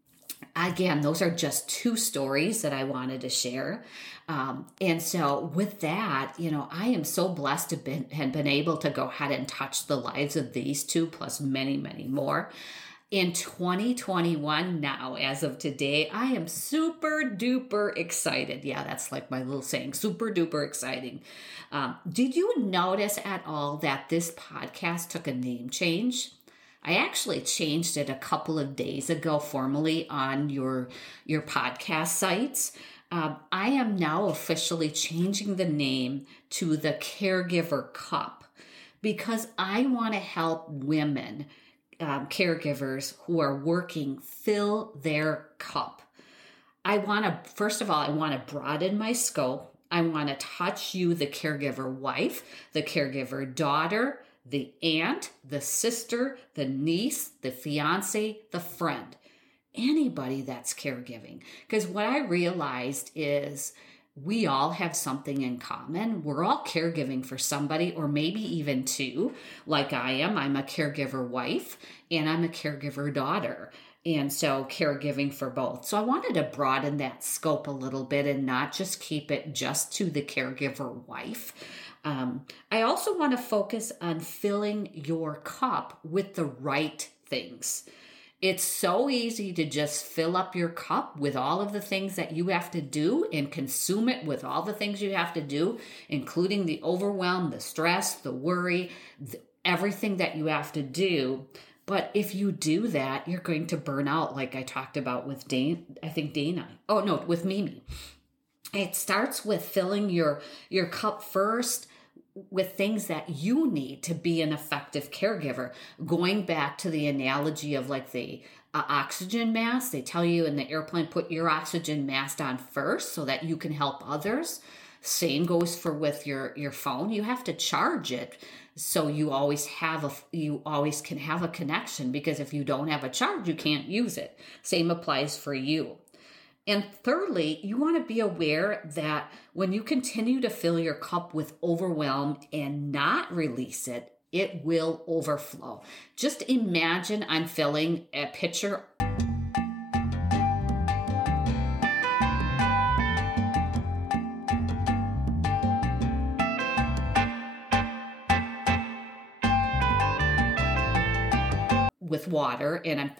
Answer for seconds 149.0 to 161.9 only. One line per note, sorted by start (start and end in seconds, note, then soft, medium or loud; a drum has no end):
149.00 149.17 G1 medium
149.00 149.18 G2 medium
149.00 low conga medium
149.00 low agogo medium
149.17 149.27 F1 loud
149.17 muted steel-string acoustic guitar stroke medium
149.17 high conga medium
149.17 low conga soft
149.28 149.46 F1 medium
149.48 low conga soft
149.55 high conga medium
149.55 low conga medium
149.55 low agogo medium
149.94 150.03 F1 medium
149.94 150.12 E2 medium
149.94 high conga medium
149.94 low agogo medium
150.03 150.21 F1 medium
150.12 150.32 F2 medium
150.23 150.31 F2 medium
150.31 150.59 G1 loud
150.31 151.44 G2 medium
150.31 150.89 D3 medium
150.31 151.48 G3 medium
150.31 151.10 C4 medium
150.31 high conga medium
150.31 low agogo medium
150.35 150.90 G4 medium
150.61 150.78 C2 medium
150.61 low conga soft
150.69 high conga medium
150.69 low conga medium
150.79 150.88 E2 medium
150.88 150.98 G1 loud
150.88 151.47 D3 medium
150.88 151.49 G4 medium
150.88 low agogo medium
150.98 low conga soft
151.08 151.17 G2 medium
151.08 151.49 C4 medium
151.08 high conga medium
151.08 low conga soft
151.26 151.45 D2 medium
151.26 low conga medium
151.26 low agogo medium
151.37 low conga soft
151.45 151.55 C2 loud
151.45 152.03 C3 medium
151.45 152.02 E3 medium
151.45 152.62 G3 medium
151.45 152.22 D4 medium
151.45 high conga medium
151.50 152.02 E4 medium
151.56 151.74 C2 medium
151.65 low conga soft
151.74 low conga soft
151.82 152.03 D5 loud
151.82 high conga loud
151.82 low conga loud
151.82 low agogo medium
151.93 low conga soft
152.03 152.58 E3 medium
152.03 152.60 E4 medium
152.03 152.22 B4 medium
152.12 low conga soft
152.20 152.31 C2 medium
152.20 152.58 D4 medium
152.20 152.58 C5 loud
152.20 high conga loud
152.20 low agogo medium
152.31 152.49 C2 medium
152.31 low conga soft
152.40 low conga loud
152.51 152.59 C3 medium
152.59 152.87 G1 medium
152.59 156.12 G3 medium
152.59 153.37 C4 medium
152.59 152.96 B4 medium
152.59 muted steel-string acoustic guitar stroke medium
152.59 high conga loud
152.59 low agogo medium
152.64 153.18 G4 medium
152.89 153.06 C2 medium
152.89 low conga soft
152.98 153.17 A4 medium
152.98 high conga loud
152.98 low conga loud
153.08 153.17 E2 medium
153.17 153.26 G1 loud
153.17 153.74 D3 medium
153.17 153.76 G4 medium
153.17 low agogo medium
153.27 low conga soft
153.37 153.45 G2 loud
153.37 155.47 C4 medium
153.37 high conga loud
153.37 low conga soft
153.54 153.73 E1 loud
153.54 low conga medium
153.54 low agogo medium
153.66 low conga soft
153.73 153.83 F1 loud
153.73 154.49 F2 medium
153.73 high conga loud
153.84 154.02 F1 medium
153.95 low conga soft
154.05 low conga soft
154.11 high conga medium
154.11 low conga medium
154.11 low agogo medium
154.24 low conga soft
154.43 low conga soft
154.48 154.58 F1 medium
154.48 154.68 E2 medium
154.48 high conga loud
154.48 low agogo medium
154.59 154.77 F1 medium
154.59 low conga soft
154.68 154.86 F2 medium
154.68 low conga medium
154.78 154.87 F#1 medium
154.86 155.14 G1 loud
154.86 155.99 G2 medium
154.86 high conga medium
154.86 low agogo medium
155.16 155.34 C2 medium
155.16 low conga soft
155.27 high conga medium
155.27 low conga medium
155.35 155.43 E2 medium
155.44 155.53 G1 loud
155.44 156.59 D3 medium
155.44 156.60 G4 medium
155.44 low agogo medium
155.55 low conga soft
155.63 155.72 G2 loud
155.63 156.78 C4 medium
155.63 high conga medium
155.63 low conga soft
155.82 156.00 B1 loud
155.82 low conga medium
155.82 low agogo medium
155.92 low conga soft
156.01 156.10 C2 loud
156.01 156.59 C3 medium
156.01 high conga medium
156.11 156.29 C2 medium
156.20 low conga soft
156.30 low conga soft
156.39 156.58 E5 medium
156.39 high conga medium
156.39 low conga medium
156.39 low agogo medium
156.49 low conga soft
156.59 157.14 E3 medium
156.59 157.17 E4 medium
156.59 156.77 C5 medium
156.67 low conga soft
156.77 156.87 C2 medium
156.77 157.14 D4 medium
156.77 high conga medium
156.77 low agogo medium
156.87 157.05 C2 medium
156.87 low conga soft
156.97 low conga loud
157.07 157.15 G#1 medium
157.15 157.23 G1 medium
157.15 157.22 C3 loud
157.15 157.22 D3 medium
157.15 157.22 G3 medium
157.15 157.22 D4 loud
157.15 157.22 G4 loud
157.15 157.22 C5 medium
157.15 high conga loud
157.15 low agogo loud
157.72 157.80 G1 medium
157.72 157.80 C3 medium
157.72 157.79 D3 medium
157.72 157.79 G3 medium
157.72 157.78 D4 medium
157.72 157.78 G4 medium
157.72 157.79 C5 medium
157.72 high conga medium
157.72 low agogo loud
158.29 158.37 F2 loud
158.29 158.36 A2 medium
158.29 158.36 C3 medium
158.29 158.36 F3 medium
158.29 158.36 G4 loud
158.29 158.36 A4 medium
158.29 158.36 C5 medium
158.29 high conga loud
158.29 low agogo loud
158.67 158.75 F2 medium
158.67 158.73 A2 medium
158.67 158.74 C3 medium
158.67 158.73 F3 medium
158.67 158.74 G4 medium
158.67 158.74 A4 medium
158.67 158.74 C5 medium
158.67 high conga loud
158.67 low agogo loud
159.43 159.62 G1 medium
159.43 160.00 G2 medium
159.43 160.59 G3 medium
159.43 159.63 C4 medium
159.43 160.60 G4 medium
159.43 159.79 C5 loud
159.43 high conga medium
159.43 low conga soft
159.43 low agogo medium
159.63 160.60 C4 medium
159.73 159.90 C2 medium
159.81 160.95 D3 medium
159.81 159.99 B4 medium
159.81 low conga medium
159.90 160.09 G1 loud
159.90 high conga medium
160.00 160.20 G2 medium
160.00 160.19 C5 medium
160.00 low agogo medium
160.19 160.37 D2 medium
160.19 160.38 A2 medium
160.19 160.55 D5 medium
160.19 low conga soft
160.38 160.47 B1 medium
160.38 160.58 B2 medium
160.38 high conga medium
160.38 low conga medium
160.38 low agogo medium
160.49 low conga soft
160.57 160.84 C2 loud
160.57 160.95 C3 medium
160.57 161.14 G3 medium
160.57 160.77 D4 medium
160.57 161.31 E4 medium
160.57 160.75 E5 medium
160.76 160.94 C5 medium
160.76 muted steel-string acoustic guitar stroke medium
160.86 161.04 A1 medium
160.86 low conga soft
160.95 161.68 E3 medium
160.95 161.31 A4 medium
160.95 low conga loud
160.95 low agogo medium
161.05 161.31 A1 loud
161.14 161.51 G3 medium
161.25 low conga soft
161.32 161.53 C2 medium
161.32 161.68 G2 medium
161.32 161.71 E4 medium
161.32 161.50 G4 medium
161.32 high conga loud
161.32 low agogo medium
161.43 low conga soft
161.51 161.60 G#1 loud
161.51 161.69 G3 medium
161.51 muted clean electric guitar stroke medium
161.51 low conga loud
161.62 low conga soft
161.69 161.88 G1 loud
161.69 161.89 G2 medium
161.69 161.89 G3 medium
161.69 161.89 C4 medium
161.69 161.89 G4 medium
161.69 161.89 C5 loud
161.69 high conga loud
161.69 low conga soft
161.69 low agogo medium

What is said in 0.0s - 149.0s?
again, those are just two stories that I wanted to share. Um, and so, with that, you know, I am so blessed to been, have been able to go ahead and touch the lives of these two, plus many, many more. In 2021, now, as of today, I am super duper excited. Yeah, that's like my little saying, super duper exciting. Um, did you notice at all that this podcast took a name change? I actually changed it a couple of days ago formally on your your podcast sites. Um, I am now officially changing the name to the Caregiver Cup because I want to help women, um, caregivers who are working, fill their cup. I want to, first of all, I want to broaden my scope. I want to touch you, the caregiver wife, the caregiver daughter, the aunt, the sister, the niece, the fiance, the friend, anybody that's caregiving. Because what I realized is we all have something in common. We're all caregiving for somebody, or maybe even two, like I am. I'm a caregiver wife and I'm a caregiver daughter. And so caregiving for both. So I wanted to broaden that scope a little bit and not just keep it just to the caregiver wife. Um, I also want to focus on filling your cup with the right things. It's so easy to just fill up your cup with all of the things that you have to do and consume it with all the things you have to do, including the overwhelm, the stress, the worry, the, everything that you have to do. But if you do that, you're going to burn out, like I talked about with Dana, I think Dana. Oh no, with Mimi. It starts with filling your your cup first with things that you need to be an effective caregiver. Going back to the analogy of like the uh, oxygen mask, they tell you in the airplane, put your oxygen mask on first so that you can help others. Same goes for with your, your phone. You have to charge it so you always have a, you always can have a connection because if you don't have a charge, you can't use it. Same applies for you. And thirdly, you want to be aware that when you continue to fill your cup with overwhelm and not release it, it will overflow. Just imagine I'm filling a pitcher